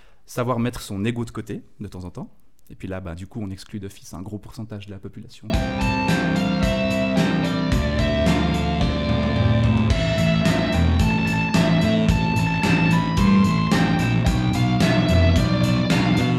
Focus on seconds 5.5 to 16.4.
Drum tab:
CC |----------------|----------------|x---------------|----------------|
HH |x-x-x-x-x-x-x-x-|x-x-x-x---------|--x-x-x-x-x-x-x-|x-x-x-x-x-x-x-x-|
SD |----o-------o---|----o---o-------|----o-------o---|----o-------o---|
T1 |----------------|----------oo----|----------------|----------------|
T2 |----------------|------------o---|----------------|----------------|
FT |----------------|--------------oo|----------------|----------------|
BD |o-o-----o-------|o-o-----o-------|o-------o-------|o-------o-------|

CC |----------------|
HH |x-x-x-x-x-x-x-x-|
SD |----o-------o---|
T1 |----------------|
T2 |----------------|
FT |----------------|
BD |o-------o-------|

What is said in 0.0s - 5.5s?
Savoir mettre son ego de côté, de temps en temps. Et puis là, bah, du coup, on exclut d'office un gros pourcentage de la population